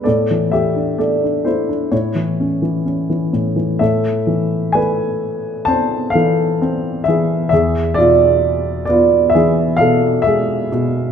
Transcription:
X:1
M:4/4
L:1/16
Q:1/4=65
K:Am
V:1 name="Grand piano"
[Ad]2 [Ge]2 [Ad]2 [Ec]2 [E^c]6 z2 | [Ae]4 [B^g]4 [ca]2 [Af]4 [^Ge]2 | [^Ge]2 [Fd]4 [Fd]2 [Ge]2 [Af]2 [Ge]4 |]
V:2 name="Grand piano" clef=bass
A,, E, A, D A, D A, D A,, E, ^C E, C E, A,, E, | A,,2 E,2 A,4 C2 E,2 C2 E,2 | E,,2 B,,4 B,2 E,2 B,,2 ^G,2 B,,2 |]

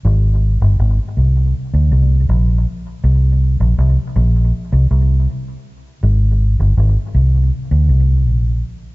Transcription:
X:1
M:4/4
L:1/16
Q:1/4=80
K:Bbmix
V:1 name="Fingered electric bass" clef=bass
A,,,3 G,,, A,,, z C,,2 z D,, C,,2 B,,,2 z2 | C,,3 B,,, C,, z B,,,2 z C,, C,,2 z4 | A,,,3 G,,, A,,, z C,,2 z D,, C,,2 B,,,2 z2 |]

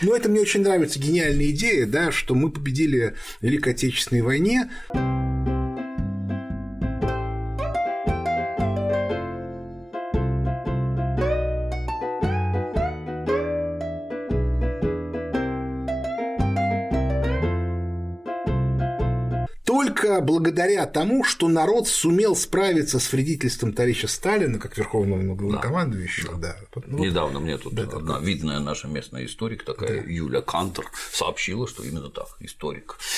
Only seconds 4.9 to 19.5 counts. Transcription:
X:1
M:4/4
L:1/16
Q:"Swing" 1/4=115
K:Am
V:1 name="Resonator guitar played with a steel bar"
c12 z4 | [K:Flyd] c4 e f3 g f3 e d c2- | c6 z8 z2 | ^d4 ^f a3 ^g4 f4 |
d4 e8 z4 | c4 e f3 g f3 e d c2- | c6 z8 z2 |]
V:2 name="Ukulele"
[CEGc]4 [CEGc]2 [CEc]4 [CEc]4 [CEc]2 | [K:Flyd] [EGAc]6 [EGc]2 [EGAc]2 [EGc]2 [EGAc]2 [EGc]2 | [EFAc]6 [EFc]2 [EFAc]2 [EFc]2 [EFAc]2 [EFc]2 | [^D^FAB]6 [DFB]2 [DFAB]2 [DFB]2 [DFAB]2 [DFB]2 |
[DE^GB]6 [DEB]2 [DEGB]2 [DEB]2 [DEGB]2 [DEB]2 | [CEG_B]6 [CEB]2 [CEGB]2 [CEB]2 [CEGB]2 [CEB]2 | [EFAc]6 [EFc]2 [EFAc]2 [EFc]2 [EFAc]2 [EFc]2 |]
V:3 name="Upright bass" clef=bass
C,,8 G,,4 G,,,2 A,,,2 | [K:Flyd] A,,,8 E,,4 G,,,4 | F,,,8 C,,4 C,,4 | B,,,8 ^F,,4 ^D,,4 |
E,,8 B,,,4 E,,4 | C,,8 G,,4 C,,4 | F,,8 C,,4 B,,,4 |]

